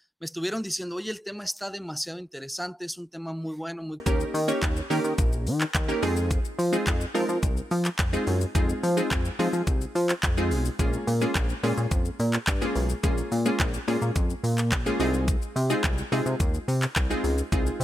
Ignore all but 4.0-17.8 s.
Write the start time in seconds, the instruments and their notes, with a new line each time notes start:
4.06 analog synth bass D#2, synth stab A#3 C#4 D#4 G4 A#4, kick, closed hi-hat, shaker
4.20 shaker
4.34 analog synth bass D#3, open hi-hat, shaker
4.48 synth stab A#3 C#4 D#4 G4 C#5, shaker
4.63 analog synth bass D#2, kick, clap, closed hi-hat, shaker
4.76 shaker
4.90 analog synth bass D#3, synth stab A#3 C#4 D#4 G4 A#4, open hi-hat, shaker
5.04 analog synth bass D#3, shaker
5.18 analog synth bass A#1, kick, closed hi-hat, shaker
5.33 shaker
5.47 analog synth bass D#3, open hi-hat, shaker
5.61 clap, shaker
5.75 analog synth bass D#2, kick, clap, closed hi-hat, shaker
5.88 synth stab A#3 C#4 D#4 G4 A#4, shaker
6.02 analog synth bass F2, synth stab G#3 C4 D#4 F4 G#4, open hi-hat, shaker
6.16 shaker
6.31 kick, closed hi-hat, shaker
6.45 shaker
6.59 analog synth bass F3, open hi-hat, shaker
6.72 synth stab G#3 C4 D#4 F4 G#4, shaker
6.87 analog synth bass F2, kick, clap, closed hi-hat, shaker
7.01 shaker
7.14 analog synth bass F3, synth stab G#3 C4 D#4 F4 A#4, open hi-hat, shaker
7.29 analog synth bass F3, shaker
7.43 analog synth bass C2, kick, closed hi-hat, shaker
7.57 shaker
7.71 analog synth bass F3, open hi-hat, shaker
7.85 clap, shaker
7.99 analog synth bass F2, kick, clap, closed hi-hat, shaker
8.13 synth stab G#3 C4 D#4 F4 G#4, shaker
8.27 analog synth bass F#2, open hi-hat, shaker
8.41 shaker
8.55 analog synth bass F2, synth stab G#3 C4 D#4 F4 G#4, kick, closed hi-hat, shaker
8.69 shaker
8.83 analog synth bass F3, open hi-hat, shaker
8.97 synth stab G#3 C4 D#4 F4 G#4, shaker
9.11 analog synth bass F2, kick, clap, closed hi-hat, shaker
9.25 shaker
9.39 analog synth bass F3, synth stab G#3 C4 D#4 F4 G#4, open hi-hat, shaker
9.53 analog synth bass F3, shaker
9.67 analog synth bass C2, kick, closed hi-hat, shaker
9.81 shaker
9.95 analog synth bass F3, open hi-hat, shaker
10.09 clap, shaker
10.23 analog synth bass F2, kick, clap, closed hi-hat, shaker
10.37 synth stab G#3 C4 D#4 F4 G#4, shaker
10.51 analog synth bass B1, open hi-hat, shaker
10.65 shaker
10.79 analog synth bass A#1, synth stab G#3 A#3 C#4 F4 G#4, kick, closed hi-hat, shaker
10.93 shaker
11.07 analog synth bass A#2, open hi-hat, shaker
11.21 synth stab G#3 A#3 C#4 F4 G#4, shaker
11.35 analog synth bass A#1, kick, clap, closed hi-hat, shaker
11.49 shaker
11.63 analog synth bass A#2, synth stab G#3 A#3 C#4 F4 G#4, open hi-hat, shaker
11.77 analog synth bass A#2, shaker
11.91 analog synth bass F2, kick, closed hi-hat, shaker
12.05 shaker
12.20 analog synth bass A#2, open hi-hat, shaker
12.33 clap, shaker
12.47 analog synth bass G2, kick, clap, closed hi-hat, shaker
12.61 synth stab G#3 A#3 C#4 F4 G#4, shaker
12.75 analog synth bass B1, open hi-hat, shaker
12.89 shaker
13.03 analog synth bass A#1, synth stab G#3 A#3 C#4 F4 G#4, kick, closed hi-hat, shaker
13.18 shaker
13.32 analog synth bass A#2, open hi-hat, shaker
13.45 synth stab G#3 A#3 C#4 F4 G#4, shaker
13.60 analog synth bass A#1, kick, clap, closed hi-hat, shaker
13.74 shaker
13.88 analog synth bass A#2, synth stab G#3 A#3 C#4 F4 G#4, open hi-hat, shaker
14.02 analog synth bass A#2, shaker
14.16 analog synth bass F2, kick, closed hi-hat, shaker
14.30 shaker
14.44 analog synth bass A#2, open hi-hat, shaker
14.58 clap, shaker
14.72 analog synth bass A#1, kick, clap, closed hi-hat, shaker
14.86 synth stab G#3 A#3 C#4 F4 G#4, shaker
15.00 analog synth bass C2, synth stab G#3 C4 D#4 F4 G#4, open hi-hat, shaker
15.14 shaker
15.28 kick, closed hi-hat, shaker
15.42 shaker
15.56 analog synth bass C3, open hi-hat, shaker
15.70 synth stab G#3 C4 D#4 F4 G#4, shaker
15.84 analog synth bass C2, kick, clap, closed hi-hat, shaker
15.98 shaker
16.12 analog synth bass C3, synth stab G#3 C4 D#4 F4 G#4, open hi-hat, shaker
16.26 analog synth bass C3, shaker
16.40 analog synth bass D#2, kick, closed hi-hat, shaker
16.54 shaker
16.68 analog synth bass C3, open hi-hat, shaker
16.82 clap, shaker
16.96 analog synth bass C2, kick, clap, closed hi-hat, shaker
17.10 synth stab G#3 C4 D#4 F4 G#4, shaker
17.24 analog synth bass C#2, open hi-hat, shaker
17.38 shaker
17.52 analog synth bass C2, synth stab G#3 C4 D#4 F4 G#4, kick, closed hi-hat, shaker
17.66 shaker
17.80 analog synth bass C3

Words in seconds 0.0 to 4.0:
me estuvieron diciendo, oye, el tema está demasiado interesante, es un tema muy bueno, muy